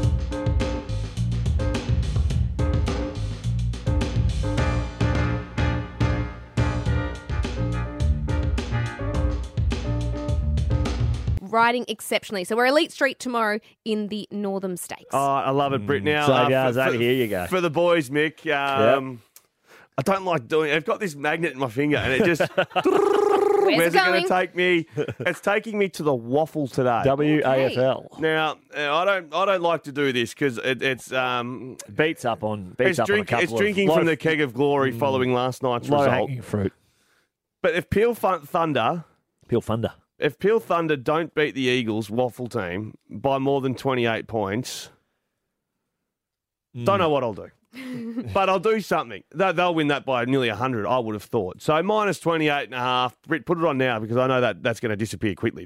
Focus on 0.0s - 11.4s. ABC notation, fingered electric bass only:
X:1
M:4/4
L:1/16
Q:1/4=105
K:Bbmix
V:1 name="Fingered electric bass" clef=bass
B,,, z2 A,,, z2 A,,, z B,,,2 z A,,, z B,,, G,,, A,,, | B,,, z2 A,,, z2 A,,, z B,,,2 z A,,, z B,,, G,,, A,,, | B,,,2 z B,,, B,,,2 z B,,,2 z B,,,2 z2 B,,,2 | B,,, z2 A,,, z B,,,2 z D,,2 z3 B,, z A,,, |
B,,, z2 A,,, z B,,,2 z2 D,, z B,,, z B,, z A,,, |]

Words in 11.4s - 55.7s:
Riding exceptionally. So we're Elite Street tomorrow in the Northern Stakes. Oh, I love it, Britt. Now, So, uh, guys, for, over for- here you go. For the boys, Mick, um, I don't like doing it. I've got this magnet in my finger and it just, Where's where's it it going going? to take me? It's taking me to the waffle today. WAFL. Now, uh, I don't, I don't like to do this because it, it's, um, Beats up on beats it's, up drink, on a couple it's drinking lot from of- the keg of glory following last night's low result. hanging fruit. But if Peel Thun- Thunder, Peel Thunder. if Peel Thunder don't beat the Eagles waffle team by more than 28 points, don't know what I'll do. but I'll do something. They- They'll win that by nearly 100, I would have thought. So minus 28 and a half. Britt, put it on now because I know that that's going to disappear quickly.